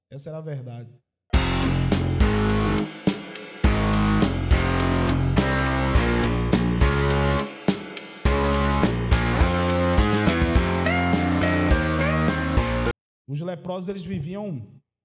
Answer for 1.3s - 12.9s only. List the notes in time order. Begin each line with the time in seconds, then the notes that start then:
1.33 F1 F2 C3 F3, kick, crash
1.62 F1 F2 C3, ride
1.91 F1 F2 C3, snare, ride
2.20 G#1 G#2 D#3 G#3, kick, ride
2.49 ride
2.78 ride
3.07 snare, ride
3.35 ride
3.64 G#1 G#2 D#3 G#3, kick, ride
3.93 ride
4.21 F1 F2 C3, snare, ride
4.51 F1 F2 C3 F3, kick, ride
4.80 ride
5.07 F1 F2 C3, ride
5.37 C2 C3 G3 C4, snare, ride
5.66 ride
5.95 A#1 A#2 F3 A#3, kick, ride
6.23 A#1 A#2 F3, ride
6.53 A#1 A#2 F3, snare, ride
6.81 C#2 C#3 G#3 C#4, kick, ride
7.10 ride
7.39 ride
7.68 snare, ride
7.97 ride
8.25 C#2 C#3 G#3 C#4, kick, ride
8.54 ride
8.82 A#1 A#2 F3, snare, ride
9.12 A#1 A#2 F3 A#3, kick, ride
9.41 F2 F3 C4 F4, kick, ride
9.70 ride
9.98 G#2 G#3 D#4 G#4, kick
10.13 snare
10.26 E2 E3 B3 E4, snare
10.42 floor tom
10.55 F2 C3, kick, open hi-hat
10.84 F2 C3 F5, open hi-hat
11.13 F2 D3, snare, open hi-hat
11.41 F2 D3 D#5, open hi-hat
11.71 D#2 D#3 A#3 C5, kick, open hi-hat
11.99 D#3 A#3 D#5, open hi-hat
12.28 D#3 C4 C5, snare, open hi-hat
12.57 A#1 A#2 F3, kick, open hi-hat
12.86 A#2 F3 A#4, open hi-hat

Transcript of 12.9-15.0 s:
Os leprosos eles viviam